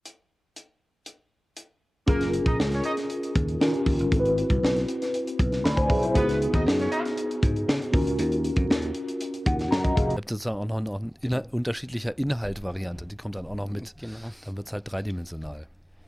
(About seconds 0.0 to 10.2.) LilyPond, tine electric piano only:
\new Staff \with { instrumentName = "Tine electric piano" } { \time 4/4 \key fis \major \tempo 4 = 118 << { r1 | r1 | r2. <d'' b''>16 <bis' gis''>16 <gis' e''>16 <e' bis'>16~ | <e' bis'>16 r2. r8. |
r2 r8 fis''8 ais''16 <fis' dis''>16 <gis' eis''>16 <fis' dis''>16 | } \\ { r1 | <cis' eis' gis' ais'>2. <cis' eis' g' ais'>4 | <bis e' fis' a' b'>1 | <b dis' fis' gis'>2.~ <b dis' fis' gis'>8 <cis' eis' fis' ais'>8~ |
<cis' eis' fis' ais'>2.~ <cis' eis' fis' ais'>8 r8 | } >> }